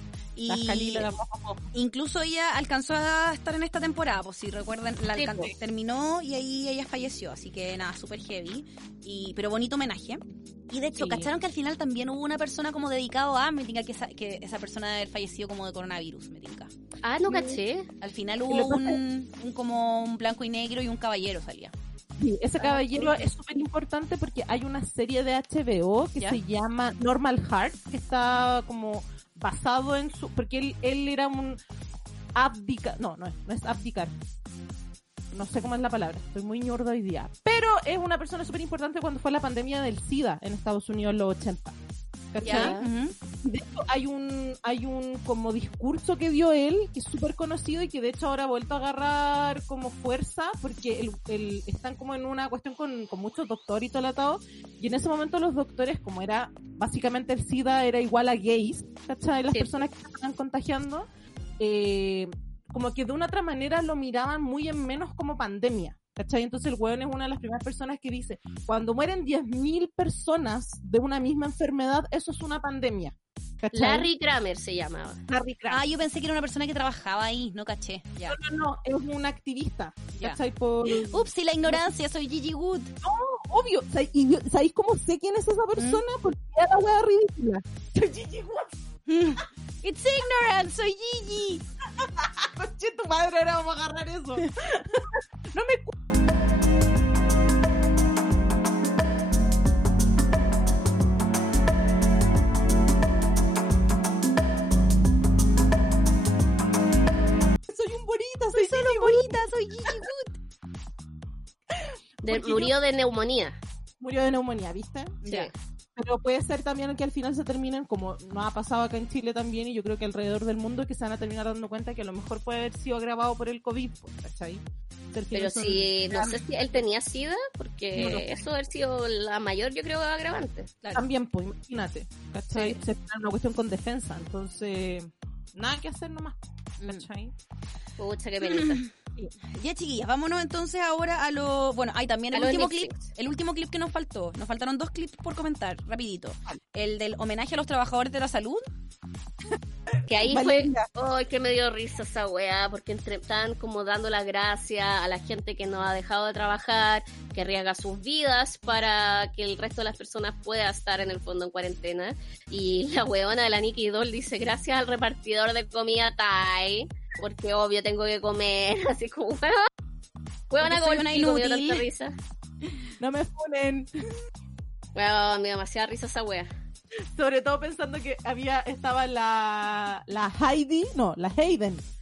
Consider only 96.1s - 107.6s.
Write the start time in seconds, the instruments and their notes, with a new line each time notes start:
Already playing: synth drone G#3 D#4 C5 F#5
96.14 sub bass G#1, kalimba C4, open hi-hat, shaker
96.28 kalimba F#3, kick, snare, shaker
96.48 shaker
96.61 sub bass G#1, kalimba G#3, darbuka ka, shaker
96.81 open hi-hat, darbuka dum, shaker
96.95 kalimba C4, kick, shaker
97.15 kalimba F#3, open hi-hat, darbuka tek, shaker
97.29 kalimba G#3, shaker
97.49 kalimba C4, open hi-hat, darbuka ka, shaker
97.63 kalimba F#3, kick, snare, shaker
97.83 open hi-hat, darbuka tek
97.97 darbuka ka, shaker
98.17 open hi-hat, darbuka tek, shaker
98.30 sub bass F#1, kalimba F#3, synth drone F#3, kick, shaker
98.50 kalimba A3, open hi-hat, darbuka tek
98.65 darbuka tek, shaker
98.77 synth drone E4
98.83 kalimba C#4, open hi-hat, shaker
98.98 kalimba F#3, kick, snare, shaker
99.19 shaker
99.31 sub bass F#1, kalimba A3, shaker
99.52 open hi-hat, shaker
99.65 kalimba C#4, kick, shaker
99.85 kalimba F#3, open hi-hat, darbuka ka, darbuka dum, shaker
99.99 kalimba A3, shaker
100.18 kalimba C#4, synth drone A4, open hi-hat, darbuka ka, shaker
100.32 kalimba F#3, kick, snare, shaker
100.52 open hi-hat, darbuka tek
100.67 darbuka ka, shaker
100.85 open hi-hat, darbuka dum, shaker
101.00 kalimba F#3, kick, shaker
101.19 kalimba A3, open hi-hat, darbuka ka, darbuka tek
101.34 darbuka tek, shaker
101.53 sub bass F#1, kalimba C#4, open hi-hat, shaker
101.68 kalimba F#3, kick, snare, shaker
101.88 shaker
102.01 sub bass F#1, kalimba A3, darbuka ka, shaker
102.21 open hi-hat, darbuka dum, shaker
102.35 kalimba C#4, kick, shaker
102.55 kalimba F#3, open hi-hat, darbuka tek, shaker
102.69 kalimba A3, shaker
102.88 kalimba C#4, open hi-hat, darbuka ka, shaker
103.02 kalimba F#3, kick, snare, shaker
103.22 open hi-hat, darbuka tek
103.37 darbuka ka, shaker
103.56 open hi-hat, darbuka tek, shaker
103.69 sub bass G#1, kalimba F#3, synth drone G#3, kick, shaker
103.89 kalimba G#3, open hi-hat, darbuka tek
103.97 synth drone D#4
104.04 darbuka tek, shaker
104.23 kalimba C4, open hi-hat, shaker
104.37 kalimba F#3, kick, snare, shaker
104.57 shaker
104.66 synth drone F#5
104.71 sub bass G#1, kalimba F#3, shaker
104.90 synth drone C5, open hi-hat, shaker
105.05 kalimba C4, kick, shaker
105.24 kalimba F#3, open hi-hat, darbuka ka, darbuka dum, shaker
105.39 kalimba G#3, shaker
105.57 kalimba C4, open hi-hat, darbuka ka, shaker
105.72 kalimba F#3, kick, snare, shaker
105.92 open hi-hat, darbuka tek
106.06 darbuka ka, shaker
106.25 open hi-hat, darbuka dum, shaker
106.39 kalimba F#3, kick, shaker
106.59 kalimba G#3, open hi-hat, darbuka ka, darbuka tek
106.73 darbuka tek, shaker
106.93 sub bass G#1, kalimba C4, open hi-hat, shaker
107.07 kalimba F#3, kick, snare, shaker
107.27 shaker
107.41 sub bass G#1, kalimba F#3, darbuka ka, shaker